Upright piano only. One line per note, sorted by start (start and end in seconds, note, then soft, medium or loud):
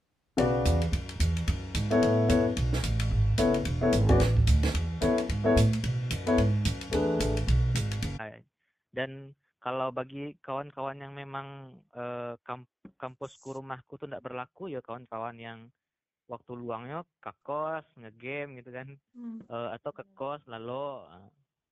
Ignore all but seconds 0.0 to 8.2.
0.37 0.78 C#3 soft
0.37 0.78 F#4 soft
0.37 0.78 B4 soft
0.37 0.79 D5 medium
1.90 2.27 B3 soft
1.90 2.27 E4 soft
1.90 2.27 A4 soft
1.90 2.28 C#5 medium
2.28 2.43 B3 soft
2.28 2.44 E4 soft
2.28 2.44 A4 soft
2.28 2.44 C#5 medium
3.38 3.53 B3 soft
3.38 3.53 E4 soft
3.38 3.53 A4 soft
3.38 3.53 C#5 soft
3.81 3.92 B3 soft
3.81 3.92 E4 soft
3.81 3.92 A4 soft
3.81 3.92 C#5 medium
4.09 4.19 C#4 medium
4.09 4.19 F#4 soft
4.09 4.20 B4 soft
4.09 4.20 D5 medium
5.01 5.16 B3 soft
5.01 5.16 E4 soft
5.01 5.17 A4 soft
5.01 5.17 C#5 soft
5.44 5.55 B3 medium
5.44 5.55 E4 soft
5.44 5.56 A4 soft
5.44 5.56 C#5 medium
6.26 6.37 B3 soft
6.26 6.38 E4 soft
6.26 6.38 A4 soft
6.26 6.38 C#5 medium
6.91 7.33 A3 soft
6.91 7.33 D4 soft
6.91 7.34 G#4 soft
6.91 7.34 B4 soft